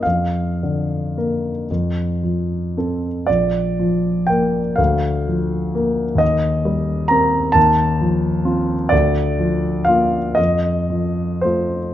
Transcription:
X:1
M:6/8
L:1/8
Q:3/8=40
K:Bb
V:1 name="Grand piano"
f4- f z | d2 g f3 | e2 b a3 | d2 f e2 c |]
V:2 name="Grand piano" clef=bass
F,, D, [B,B] F,, F, [CA] | B,,, F, [B,B] D,, F, [B,B] | E,, G, [CB] E,, F, [CF] | D,, F, [B,F] F,, F, [A,F] |]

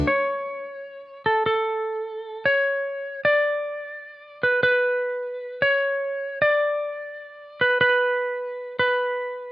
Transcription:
X:1
M:4/4
L:1/16
Q:1/4=76
K:Bm
V:1 name="Electric slide guitar"
c6 A A4- A c4 | d6 B B4- B c4 | d6 B B4- B B4 |]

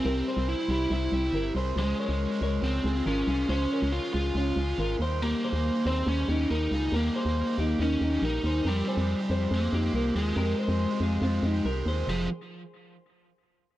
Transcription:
X:1
M:4/4
L:1/16
Q:1/4=140
K:Fm
V:1 name="Clean electric guitar"
[GB]2 [Ac]4 [=EG]2 [CE]2 [EG]2 [GB]2 [Ac]2 | [Ac]2 [Bd]4 [Bd]4 [FA]2 [FB]2 [FA]2 | [Ac]2 [Bd]4 [FA]2 [DF]2 [FA]2 [FB]2 [Gc]2 | [GB]2 [Ac]4 [Ac]4 [EG]2 [GB]2 [FA]2 |
[GB]2 [Ac]4 [EG]2 [B,E]2 [EG]2 [GB]2 [Ac]2 | [GB]2 [ca]4 [Ac]4 [EG]2 [GB]2 [FA]2 | [GB]2 [Ac]4 [FA]2 [CF]2 [EG]2 [GB]2 [Ac]2 | A2 z12 z2 |]
V:2 name="Lead electric guitar"
C4 =E2 E8 z2 | A,8 C4 D4 | D4 F2 F8 z2 | B,6 C2 D4 E4 |
B,8 D4 E4 | G,8 B,6 A,2- | A,12 z4 | F,2 z12 z2 |]
V:3 name="Overdriven electric guitar" clef=bass
[C,G,C=E]3 [G,CE]2 [C,G,CE]3 [C,G,CE]3 [G,CE]3 [C,G,CE]2 | [D,F,A,D]3 [F,A,D]2 [D,F,A,D]3 [D,F,A,]3 [F,A,D]3 [D,F,A,D]2 | [D,F,A,D]3 [F,A,D]2 [D,F,A,D]3 [D,F,A,D]3 [F,A,D]3 [E,G,B,E]2 | [E,G,B,E]3 [G,B,E]2 [E,G,B,E]3 [E,G,B,E]3 [G,B,E]3 [E,G,B,E]2 |
[E,G,B,E]3 [G,B,E]2 [E,G,B,E]3 [E,G,B,E]3 [G,B,E]3 [E,G,B,E]2 | [F,CG]3 [F,A,CG]2 [F,,C,F,CG]3 [F,A,CG]3 [F,A,CG]3 [F,A,CG]2 | [F,A,CG]3 [F,A,CG]2 [F,,C,F,A,CG]3 [F,A,CG]3 [F,A,CG]3 [F,A,CG]2 | [F,,C,F,A,CG]2 z12 z2 |]
V:4 name="FM bass" clef=bass
C,,2 z C,,2 z C,,2 C,,2 C,,2 G,,,2 C,,2 | D,,2 z D,,2 z D,,2 D,,2 D,,2 A,,,2 C,,2 | D,,2 z D,,2 z D,,2 D,,2 D,,2 A,,,2 E,,2- | E,,2 z E,,2 z E,,2 E,,2 E,,2 E,,2 D,,2 |
E,,2 z E,,2 z E,,2 E,,2 E,,2 B,,,2 E,,2 | F,,2 z F,,2 z F,,2 F,,2 F,,2 C,,2 E,,2 | F,,2 z F,,2 z F,,2 F,,2 F,,2 C,,2 E,,2 | F,,,2 z12 z2 |]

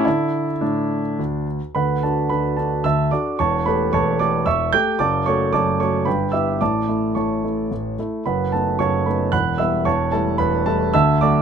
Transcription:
X:1
M:3/4
L:1/8
Q:1/4=111
K:D
V:1 name="Grand piano"
E2 D3 z | [Bfb] [Aa] [Bb] [Aa] [eae'] [dd'] | [cac'] [Bb] [cac'] [dd'] [ec'e'] [gg'] | [dad'] [cc'] [dad'] [cc'] [Bgb] [ee'] |
[dad']2 [cac']3 z | [Bfb] [Aa] [cac'] [Bb] [fbf'] [ee'] | [cac'] [Aa] [Bb] [Aa] [eae'] [dd'] |]
V:2 name="Grand piano"
[D,da]2 A,,2 D,,2 | [D,,D,] [DF] [D,,D,] [DF] [D,,D,] [DFA] | [E,,,E,,] [A,GA] [E,,,E,,] [A,GA] [E,,,E,,] [A,GA] | [F,,,F,,] [A,FA] [F,,,F,,] [A,FA] [G,,,G,,] [B,EG] |
[A,,,A,,] [A,E] [A,,,A,,] [A,E] [A,,,A,,] [A,E] | [F,,,F,,] [A,B,^D] [F,,,F,,] [A,B,D] [E,,,E,,] [G,B,E] | [E,,,E,,] [G,A,E] [E,,,E,,] [G,A,E] [D,,D,] [F,A,F] |]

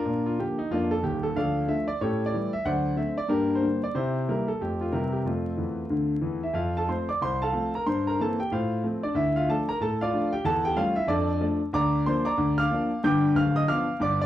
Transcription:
X:1
M:4/4
L:1/16
Q:"Swing" 1/4=185
K:Bb
V:1 name="Grand piano"
[FB]2 F2 G2 E2 [B,DF]2 A2 G2 A2 | [K:F] [Adf]4 e2 d2 [GA^c]3 d3 e2 | [cd^f]4 e2 d2 [DGB]3 c3 d2 | [EGc]4 [EGB]2 A2 G2 F2 [EGB]2 G2 |
[A,CF]12- [A,CF]2 [Ee]2 | [Ff]2 [Aa]2 [cc']2 [dd']2 [cc']2 [Afa]4 [Bb]2 | [cc']2 [Bb]2 [Aa]2 [Gg]2 [Fcf]4 z2 [Dd]2 | [Ee]2 [Ff]2 [Aa]2 [Bb]2 [Aa]2 [Fdf]4 [Gg]2 |
[Aa]2 [Gg]2 [Ff]2 [Ee]2 [DAd]4 z4 | [K:Bb] [dbd']4 [cc']2 [dbd']4 [fd'f']6 | [gd'g']4 [ff']2 [ee']2 [fd'f']4 [dd']2 d2 |]
V:2 name="Grand piano" clef=bass
[B,,D]4 [D,F,B,]4 F,,4 [E,,,E,,]4 | [K:F] [D,,F,]4 [D,F,A,]4 [A,,^C]4 [E,G,A,]4 | [D,,^F,]4 [D,A,C]4 [G,,B,]4 [D,G,B,]4 | C,4 [E,G,B,]4 [F,,F,A,C]4 [C,E,G,C]4 |
F,,4 [E,,E,]4 [D,,D,]4 [E,,E,]4 | F,,4 [F,A,C]4 C,,4 [F,A,C]4 | G,,4 [E,B,C]4 A,,4 [F,A,C]4 | D,,4 [F,A,D]4 A,,4 [F,A,D]4 |
E,,4 [G,A,^C]4 F,,4 [F,A,D]4 | [K:Bb] D,,4 [F,B,D]4 D,,4 [F,B,D]4 | [G,,,G,,]4 [D,,,D,,]4 [F,=B,D]4 [G,,,G,,]4 |]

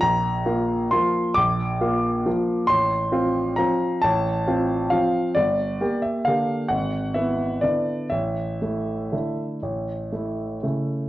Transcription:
X:1
M:3/4
L:1/8
Q:1/4=132
K:Aphr
V:1 name="Grand piano"
b4 c'2 | d'6 | c'4 b2 | a4 f2 |
d3 e f2 | ^f2 e2 d2 | e6- | e4- e z |]
V:2 name="Grand piano"
B,,,2 [B,F]2 [F,B,F]2 | B,,,2 [B,F]2 [F,B,F]2 | A,,,2 [CF]2 [F,CF]2 | A,,,2 [CF]2 [F,CF]2 |
G,,,2 [B,G]2 [D,B,G]2 | ^G,,,2 [=B,E]2 [D,B,E]2 | A,,,2 [A,E]2 [D,A,E]2 | A,,,2 [A,E]2 [^C,A,E]2 |]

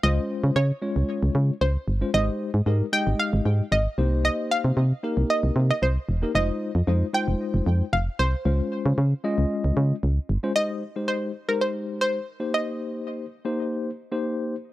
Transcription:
X:1
M:4/4
L:1/16
Q:1/4=114
K:Ab
V:1 name="Synth pluck"
e4 d8 c4 | e6 g2 f4 e4 | e2 f6 e3 e c4 | e6 g6 f2 c2- |
c6 z8 z2 | e4 c3 B c3 c4 e- | e8- e3 z4 z |]
V:2 name="Tine electric piano"
[A,DFc]4 z2 [A,DFd]4- [A,DFd] z4 [A,DFc] | [A,EGc]3 z [A,EGB] z [A,EGe]4- [A,EGe] z3 [B,EGc]2- | [B,EGc]4 z2 [B,EGB]4- [B,EGB] z4 [B,EGB] | [A,EFc]3 z [A,EFc] z [A,EFc]4- [A,EFc] z4 z |
[A,DFc]4 z2 [A,DFe]4- [A,DFe] z4 [A,DFc] | [A,EGc]2 z [A,EGc]3 z [A,EGc]4- [A,EGc] z2 [B,EGc]2- | [B,EGc]4 z2 [B,EGc]3 z2 [B,EGc]3 z2 |]
V:3 name="FM bass" clef=bass
D,,2 z D, D,2 z D,, z D,, D,2 D,,2 G,,,2 | A,,,2 z A,, A,,2 z A,,, z A,,, A,,2 A,,,2 C,,2- | C,,2 z C, C,2 z C,, z C,, C,2 C,,2 _F,,,2 | F,,,2 z F,, F,,2 z F,,, z F,,, F,,2 F,,,2 C,,2 |
D,,2 z D, D,2 z D,, z D,, D,2 D,,2 G,,, z | z16 | z16 |]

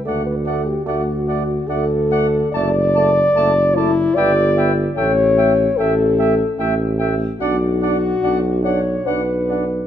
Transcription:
X:1
M:3/4
L:1/16
Q:1/4=74
K:D
V:1 name="Cornet"
f2 f2 f2 f2 f2 f2 | a2 a2 a2 a2 g2 g2 | g2 g2 g2 g2 g2 g2 | f2 f2 f2 f2 f2 f2 |]
V:2 name="Trumpet"
d2 d2 d2 d2 d2 d2 | d2 d2 d2 d2 e2 e2 | e2 e2 e2 e2 e2 e2 | d2 d2 d2 d2 d2 d2 |]
V:3 name="French horn"
A B A G F4 A4 | d6 E2 d3 z | c4 A4 z4 | F6 c2 B4 |]
V:4 name="Trombone"
A,2 A,2 A,2 A,2 A,2 A,2 | A,2 A,2 A,2 A,2 B,2 B,2 | A,2 A,2 A,2 A,2 A,2 A,2 | D2 D2 D2 D2 D2 D2 |]
V:5 name="Bass trombone" clef=bass
D,,4 D,,4 D,,4 | F,,,4 F,,,4 G,,,4 | A,,,4 A,,,4 A,,,4 | B,,,4 B,,,4 B,,,4 |]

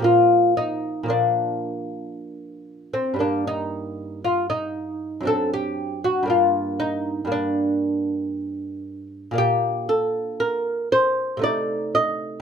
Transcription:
X:1
M:3/4
L:1/16
Q:1/4=58
K:Gm
V:1 name="Lute"
F2 E2 D6- D C | D E3 F E3 A G2 ^F | F2 E2 D6- D z | [K:Bb] G2 A2 B2 c2 d2 e2 |]
V:2 name="Lute"
[B,,F,B,]4 [B,,F,B,]8 | [G,,G,B,]8 [^F,,CD]4 | [G,,B,D]4 [G,,B,]8 | [K:Bb] [B,,B,D]8 [C,A,E]4 |]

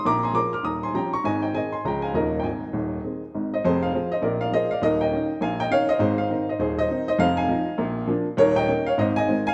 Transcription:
X:1
M:4/4
L:1/16
Q:"Swing" 1/4=202
K:Ab
V:1 name="Upright piano"
[b=d']2 [ac']2 [bd']2 [d'f']2 [be']2 [ac']2 [gb]2 [b_d']2 | [ea]2 [eg]2 [ea]2 [ac']2 [gb]2 [fa]2 [Be]3 g | [ea]12- [ea]2 [ce]2 | [Ac]2 [cf]4 [ce]2 [B=d]2 [df]2 [ce]2 [df]2 |
[Be]2 [eg]6 [fa]2 [eg]2 [df]2 [ce]2 | [Ac]2 [cf]4 [ce]2 [Ac]2 [ce]4 [ce]2 | [cf]2 [fa]8- [fa]2 z4 | [Bd]2 [eg]4 [df]2 [ce]2 [ea]4 [fa]2 |]
V:2 name="Upright piano" clef=bass
[B,,,B,,]4 [F,B,A]4 [E,,,E,,]4 [F,DG]4 | [A,,,A,,]4 [E,CA]4 [D,,D,F,DA]4 [E,,,E,,F,DG]4 | [A,,,A,,]4 [E,,,E,,]4 [E,CA]4 [A,,,A,,]4 | [F,,,F,,]4 [F,CA]4 [B,,,B,,]4 [F,B,A]4 |
[E,,,E,,]4 [E,DE]4 [B,,,B,,]4 [E,DE]4 | [A,,,A,,]4 [E,CE]4 [E,,,E,,]4 [E,CE]4 | [F,,,F,,]4 [F,CE]4 [B,,,B,,]4 [F,B,=D]4 | [E,,,E,,]4 [E,B,D]4 [A,,,A,,]4 [E,A,C]4 |]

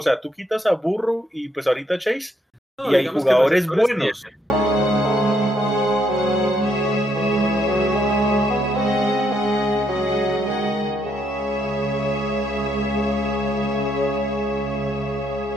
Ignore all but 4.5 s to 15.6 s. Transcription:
X:1
M:4/4
L:1/8
Q:1/4=107
K:C#m
V:1 name="Violin section"
f4 f2 f2 | e2 e6 | f2 f2 f2 f z | e8- |
e8 |]
V:2 name="Violin section"
^B4 B2 B2 | c2 c6 | d2 d2 d2 d z | c8- |
c8 |]
V:3 name="Viola section"
G4 G2 G2 | G2 G6 | G2 G2 G2 G z | G8- |
G8 |]
V:4 name="Bassoon" clef=bass
D2 A,2 G,2 F,2 | z2 E,2 F, G,2 B, | ^B,2 G,2 F,2 D,2 | C,8- |
C,8 |]
V:5 name="Cello section" clef=bass
C,,8 | C,,8- | C,,6- C,, z | C,,8- |
C,,8 |]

